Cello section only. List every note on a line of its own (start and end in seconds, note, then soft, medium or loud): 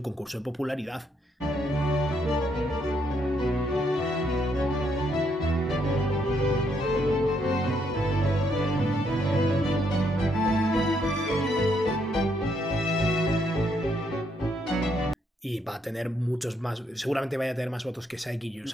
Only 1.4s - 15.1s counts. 1.40 1.54 D3 medium
1.54 1.69 C#3 soft
1.68 2.11 D3 medium
2.12 2.26 E3 medium
2.26 2.40 D3 medium
2.40 2.54 C#3 soft
2.54 2.69 B2 soft
2.69 2.82 D3 soft
2.83 2.91 D3 medium
3.11 3.40 C#3 medium
3.40 3.68 B2 medium
3.69 3.97 D3 soft
3.97 4.25 E3 medium
4.26 4.54 B2 medium
4.55 4.69 C#3 medium
4.69 4.83 D3 medium
4.83 4.97 C#3 medium
4.97 5.11 D3 medium
5.12 5.39 E3 medium
5.40 5.68 E3 medium
5.69 5.83 D3 medium
5.83 5.97 C#3 medium
5.97 6.11 B2 medium
6.11 6.25 A2 medium
6.26 6.68 B2 medium
6.68 6.82 C#3 medium
6.82 6.96 C3 medium
6.96 7.10 B2 medium
7.11 7.25 A2 medium
7.25 7.38 C3 medium
7.39 7.47 C3 medium
7.67 7.75 B2 medium
7.95 8.03 A2 medium
8.23 8.31 C#3 medium
8.51 8.78 D3 medium
8.79 9.07 A2 medium
9.07 9.21 B2 medium
9.21 9.35 C#3 medium
9.35 9.49 B2 medium
9.50 9.55 C#3 medium
9.64 9.72 D3 medium
9.91 10.19 F#3 medium
10.20 10.33 G3 medium
10.34 10.74 A3 medium
10.75 11.02 B3 medium
11.03 11.30 D4 medium
11.31 11.44 C#4 medium
11.45 11.87 B3 medium
11.87 12.15 A3 medium
12.16 12.24 G3 medium
12.43 14.09 E3 medium
14.69 14.82 F#3 medium
14.83 14.97 E3 medium
14.97 15.11 D3 medium